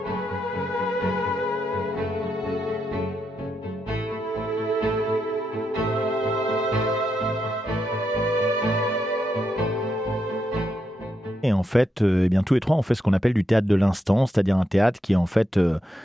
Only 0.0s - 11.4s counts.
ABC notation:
X:1
M:4/4
L:1/16
Q:1/4=63
K:A
V:1 name="Viola section"
B8 A6 z2 | A8 e8 | d8 =c6 z2 |]
V:2 name="Violin section"
G8 F6 z2 | E8 =c8 | B8 A6 z2 |]
V:3 name="Violin section"
A, A, [A,C] A, A, A, z A, A, A, [A,C] A, A, z [A,C] A, | A, A, [A,=C] A, A, A, z A, A, A, [A,C] A, A, z [A,C] A, | A, A, [A,=C] A, A, A, z A, A, A, [A,C] A, A, z [A,C] A, |]
V:4 name="French horn section" clef=bass
[C,A,]16 | [=C,A]16 | [=C,A]16 |]
V:5 name="Cello section" clef=bass
F,, F,, F,, F,, F,, F,, z F,, F,, F,, F,, F,, F,, z F,, F,, | A,, A,, A,, A,, A,, A,, z A,, A,, A,, A,, A,, A,, z A,, A,, | A,, A,, A,, A,, A,, A,, z A,, A,, A,, A,, A,, A,, z A,, A,, |]
V:6 name="Double bass section" clef=bass
F,,, z F,,, z F,,, z3 F,,, z F,,, z F,,, z F,,, z | A,,, z A,,, z A,,, z3 A,,, z A,,, z A,,, z A,,, z | A,,, z A,,, z A,,, z3 A,,, z A,,, z A,,, z A,,, z |]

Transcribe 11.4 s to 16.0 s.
Et en fait, eh bien tous les trois on fait ce qu'on appelle du théâtre de l'instant, c'est-à-dire un théâtre qui est en fait euh,